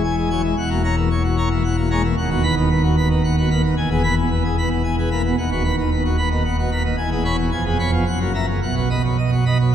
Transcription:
0.00 0.53 E1 medium
0.00 0.53 E2 loud
0.00 0.16 G#5 medium
0.17 0.29 G#3 medium
0.17 0.29 G#4 medium
0.30 0.42 F#3 medium
0.30 0.42 C#5 medium
0.30 0.42 G#5 medium
0.43 0.55 E3 medium
0.43 0.55 G#3 medium
0.57 2.13 E1 loud
0.57 2.13 E2 loud
0.57 0.69 F#5 medium
0.70 0.82 A#3 medium
0.70 0.82 F#4 medium
0.84 0.95 C#5 medium
0.84 0.95 A#5 loud
0.96 1.09 E3 medium
0.96 1.09 A#3 medium
1.11 1.23 C#5 medium
1.24 1.36 F#4 medium
1.37 1.49 C#5 medium
1.37 1.49 A#5 loud
1.51 1.63 E3 medium
1.51 1.63 A#3 medium
1.64 1.76 F#5 loud
1.77 1.89 A#3 medium
1.77 1.89 F#4 medium
1.91 2.02 G#3 medium
1.91 2.02 C#5 medium
1.91 2.02 A#5 medium
2.04 2.15 E3 medium
2.04 2.15 A#3 medium
2.17 3.73 D#1 loud
2.17 3.73 D#2 loud
2.17 2.29 F#5 medium
2.30 2.42 B3 medium
2.30 2.42 F#4 medium
2.43 2.55 B4 medium
2.43 2.55 B5 loud
2.57 2.69 D#3 medium
2.57 2.69 B3 medium
2.70 2.82 B4 loud
2.83 2.95 F#4 medium
2.97 3.08 B4 medium
2.97 3.08 B5 loud
3.10 3.22 D#3 medium
3.10 3.22 B3 medium
3.24 3.36 F#5 loud
3.38 3.49 B3 medium
3.38 3.49 F#4 medium
3.50 3.62 A#3 medium
3.50 3.62 B4 medium
3.50 3.62 B5 loud
3.64 3.75 D#3 medium
3.64 3.75 B3 medium
3.77 5.33 E1 loud
3.77 5.33 E2 loud
3.77 3.89 G#5 loud
3.91 4.03 B3 medium
3.91 4.02 G#4 medium
4.03 4.15 B4 medium
4.03 4.15 B5 loud
4.18 4.29 B2 medium
4.18 4.29 B3 medium
4.31 4.43 B4 medium
4.45 4.56 G#4 medium
4.58 4.69 B4 medium
4.58 4.69 B5 loud
4.71 4.82 B2 medium
4.71 4.82 B3 medium
4.84 4.96 G#5 medium
4.98 5.09 B3 medium
4.98 5.09 G#4 medium
5.11 5.22 A#3 medium
5.11 5.22 B4 medium
5.11 5.22 B5 medium
5.25 5.36 B2 medium
5.25 5.36 B3 medium
5.38 6.95 D#1 loud
5.38 6.94 D#2 medium
5.38 5.50 F#5 loud
5.51 5.63 B3 medium
5.51 5.63 F#4 medium
5.64 5.75 B4 medium
5.64 5.75 B5 loud
5.78 5.90 D#3 medium
5.78 5.90 B3 medium
5.91 6.03 B4 loud
6.05 6.16 F#4 medium
6.18 6.29 B4 medium
6.18 6.29 B5 medium
6.31 6.43 D#3 medium
6.31 6.43 B3 medium
6.45 6.56 F#5 loud
6.59 6.70 B3 medium
6.59 6.70 F#4 medium
6.71 6.83 A#3 medium
6.71 6.83 B4 medium
6.71 6.83 B5 medium
6.85 6.96 D#3 medium
6.85 6.96 B3 medium
6.98 7.50 E1 loud
6.98 7.50 E2 medium
6.98 7.10 G#5 loud
7.12 7.23 B3 medium
7.12 7.24 G#4 medium
7.25 7.36 C#5 medium
7.25 7.36 B5 loud
7.39 7.50 B2 medium
7.39 7.50 B3 medium
7.52 8.05 F1 loud
7.52 8.05 F2 loud
7.52 7.64 G#5 medium
7.66 7.78 B3 medium
7.66 7.78 G#4 medium
7.79 7.91 C#5 medium
7.79 7.91 B5 loud
7.93 8.04 F3 medium
7.93 8.04 B3 medium
8.06 8.60 F#1 medium
8.06 8.60 F#2 medium
8.06 8.19 F#5 medium
8.20 8.33 A#3 medium
8.20 8.32 F#4 medium
8.34 8.46 E5 medium
8.34 8.46 A#5 loud
8.48 8.60 C#3 medium
8.48 8.60 A#3 medium
8.62 9.74 B1 medium
8.62 9.74 B2 medium
8.62 8.75 F#5 medium
8.76 8.89 B3 medium
8.76 8.89 F#4 medium
8.90 9.02 D#5 medium
8.90 9.02 B5 loud
9.04 9.17 F#3 medium
9.04 9.16 B3 medium
9.18 9.31 D#5 medium
9.32 9.44 F#4 medium
9.46 9.57 D#5 medium
9.46 9.57 B5 medium
9.59 9.72 F#3 medium
9.59 9.72 B3 medium

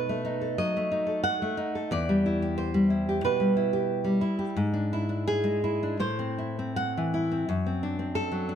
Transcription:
0.00 0.56 B2 medium
0.00 0.23 D#4 medium
0.00 0.40 A4 medium
0.00 0.56 B4 medium
0.09 0.75 A3 medium
0.25 0.90 D#4 medium
0.41 1.05 A4 medium
0.58 1.58 F#3 medium
0.58 1.23 D#5 medium
0.77 1.41 A3 medium
0.92 1.56 D#4 medium
1.07 1.74 A4 medium
1.24 1.88 F#5 loud
1.42 1.91 A3 medium
1.57 1.91 D#4 medium
1.75 1.92 A4 medium
1.91 3.20 E2 medium
1.91 2.56 D5 loud
2.09 2.73 G3 medium
2.26 2.89 E4 medium
2.42 3.08 G4 medium
2.58 3.22 C5 medium
2.74 3.39 G3 medium
2.90 3.55 E4 medium
3.09 3.72 G4 medium
3.24 4.23 B2 medium
3.24 4.19 B4 medium
3.40 4.03 G3 medium
3.57 4.20 E4 medium
3.73 4.38 G4 medium
4.04 4.56 G3 medium
4.21 4.56 E4 medium
4.39 4.57 G4 medium
4.56 5.95 G#2 medium
4.74 5.08 D4 medium
4.93 5.63 E4 medium
5.09 5.82 D4 medium
5.28 5.97 G#4 loud
5.44 5.99 G#3 medium
5.64 6.00 E4 medium
5.83 6.00 D4 medium
6.00 7.44 A2 medium
6.00 6.74 C5 loud
6.19 6.58 C4 medium
6.38 7.13 E4 medium
6.59 7.30 C4 medium
6.76 7.45 F#5 medium
6.97 7.48 E3 medium
7.14 7.48 E4 medium
7.32 7.48 C4 medium
7.49 8.55 F#2 medium
7.66 7.98 C4 medium
7.83 8.48 D4 medium
7.99 8.55 C4 medium
8.15 8.55 A4 medium
8.32 8.55 F#3 medium
8.49 8.55 D4 medium

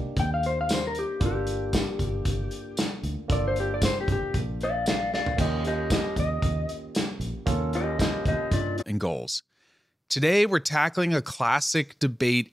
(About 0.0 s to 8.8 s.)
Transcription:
0.00 1.16 A#3 medium
0.00 1.16 D4 medium
0.00 1.17 D#4 medium
0.00 1.17 G4 medium
0.04 muted fingered electric bass stroke soft
0.17 1.03 D#2 loud
0.17 0.32 G5 medium
0.17 kick medium
0.17 closed hi-hat medium
0.34 0.44 F5 medium
0.43 0.58 C5 medium
0.43 closed hi-hat medium
0.61 0.70 F5 medium
0.69 snare loud
0.69 closed hi-hat medium
0.69 tambourine loud
0.74 0.85 C5 medium
0.87 0.96 A#4 medium
0.95 closed hi-hat medium
0.99 1.22 G4 medium
1.20 1.86 G1 loud
1.20 3.25 A#3 medium
1.20 3.25 D4 medium
1.20 3.26 F4 medium
1.20 3.26 A4 medium
1.20 kick loud
1.20 closed hi-hat medium
1.26 2.76 G4 medium
1.47 closed hi-hat medium
1.73 kick medium
1.73 snare loud
1.73 closed hi-hat medium
1.73 tambourine loud
1.99 2.21 G1 loud
1.99 kick medium
1.99 closed hi-hat medium
2.25 2.47 G1 medium
2.25 kick medium
2.25 closed hi-hat medium
2.51 closed hi-hat medium
2.77 snare loud
2.77 closed hi-hat medium
2.77 tambourine loud
3.03 3.15 D2 medium
3.03 closed hi-hat medium
3.28 3.95 G1 medium
3.28 5.33 A#3 medium
3.28 5.34 D4 medium
3.28 5.34 F4 medium
3.28 5.34 A4 medium
3.28 kick loud
3.28 closed hi-hat medium
3.32 3.45 D5 medium
3.48 3.57 C5 medium
3.56 closed hi-hat medium
3.60 3.71 G4 medium
3.74 3.83 D5 medium
3.82 3.97 C5 medium
3.82 kick medium
3.82 snare loud
3.82 closed hi-hat medium
3.82 tambourine loud
4.01 4.10 G4 medium
4.08 4.19 G1 medium
4.08 kick medium
4.08 closed hi-hat medium
4.12 4.35 G4 medium
4.22 muted fingered electric bass stroke soft
4.34 5.21 A#1 medium
4.34 kick medium
4.34 closed hi-hat medium
4.61 4.88 D5 medium
4.61 4.87 F5 medium
4.61 closed hi-hat medium
4.86 5.12 D5 medium
4.86 5.13 F5 medium
4.86 snare loud
4.86 closed hi-hat medium
4.86 tambourine loud
5.14 5.37 D5 medium
5.14 5.39 F5 medium
5.14 snare medium
5.26 floor tom medium
5.37 6.04 D#2 medium
5.37 7.42 A#3 medium
5.37 7.43 C#4 medium
5.37 7.43 F4 medium
5.37 7.43 G4 medium
5.37 5.63 G4 medium
5.37 kick loud
5.37 closed hi-hat medium
5.37 crash medium
5.41 5.65 D#5 medium
5.65 5.90 G4 medium
5.65 5.91 D#5 medium
5.65 closed hi-hat medium
5.90 6.16 G4 medium
5.90 6.17 D#5 loud
5.90 kick medium
5.90 snare loud
5.90 closed hi-hat medium
5.90 tambourine loud
6.16 6.38 D#2 medium
6.16 6.69 D#5 loud
6.16 kick medium
6.16 closed hi-hat medium
6.42 6.64 D#2 medium
6.42 kick medium
6.42 closed hi-hat medium
6.69 closed hi-hat medium
6.95 snare loud
6.95 closed hi-hat medium
6.95 tambourine loud
7.20 7.32 A#1 medium
7.20 closed hi-hat medium
7.46 8.12 D#2 loud
7.46 8.83 A#3 medium
7.46 8.83 C#4 medium
7.46 8.83 F4 medium
7.46 8.83 A4 medium
7.46 kick loud
7.46 closed hi-hat medium
7.73 7.99 G4 medium
7.73 8.00 D#5 medium
7.73 closed hi-hat medium
7.99 8.24 G4 medium
7.99 8.26 D#5 loud
7.99 kick medium
7.99 snare loud
7.99 closed hi-hat medium
7.99 tambourine loud
8.25 8.37 D#2 medium
8.25 8.51 G4 medium
8.25 8.52 D#5 medium
8.25 kick medium
8.25 closed hi-hat medium
8.39 muted fingered electric bass stroke soft
8.51 8.83 G2 loud
8.51 8.77 F4 medium
8.51 8.78 D5 medium
8.51 kick medium
8.51 closed hi-hat medium
8.78 8.83 F4 medium
8.78 closed hi-hat medium

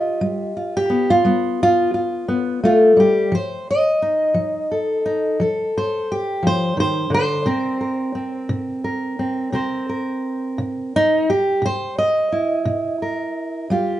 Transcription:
0.00 0.56 F4 soft
0.00 0.73 G4 soft
0.00 0.74 D#5 loud
0.21 0.83 G3 medium
0.57 1.10 F4 soft
0.77 1.10 G4 loud
0.90 1.24 B3 soft
1.10 1.61 F4 medium
1.25 1.87 G3 medium
1.25 2.27 B3 medium
1.63 1.93 F4 loud
1.94 2.63 F4 soft
2.28 2.63 B3 medium
2.63 2.96 A3 medium
2.63 2.99 F4 medium
2.97 3.32 G3 medium
2.97 3.33 G4 medium
3.32 3.94 F3 medium
3.32 3.68 C5 medium
3.70 5.76 D#5 medium
4.02 5.04 D#4 soft
4.34 4.97 F3 medium
4.71 5.40 A4 soft
5.06 5.40 D#4 soft
5.40 6.02 F3 medium
5.40 6.09 A4 medium
5.78 6.10 C5 medium
6.12 6.44 G4 medium
6.43 6.76 F3 medium
6.47 6.79 C5 loud
6.77 7.10 D#3 medium
6.77 7.13 C5 loud
7.10 7.46 D3 medium
7.14 8.51 C5 loud
7.46 8.08 C3 medium
7.46 8.14 C4 medium
7.46 7.79 A#4 medium
7.81 8.83 A#4 soft
8.15 9.18 C4 soft
8.49 9.12 C3 medium
8.84 9.52 A#4 medium
9.19 9.52 C4 soft
9.52 10.16 C3 medium
9.52 10.92 C4 soft
9.52 9.88 A#4 medium
9.52 11.58 C5 medium
9.89 11.28 A#4 medium
10.58 11.20 C3 medium
10.96 11.29 D#4 loud
11.30 11.63 G4 loud
11.62 12.24 C3 medium
11.62 11.98 C5 loud
11.98 13.71 D#5 loud
12.32 13.67 E4 medium
12.65 13.28 C3 medium
13.02 13.67 A#4 soft
13.70 13.99 G3 medium
13.70 13.99 F4 medium
13.70 13.99 G4 soft

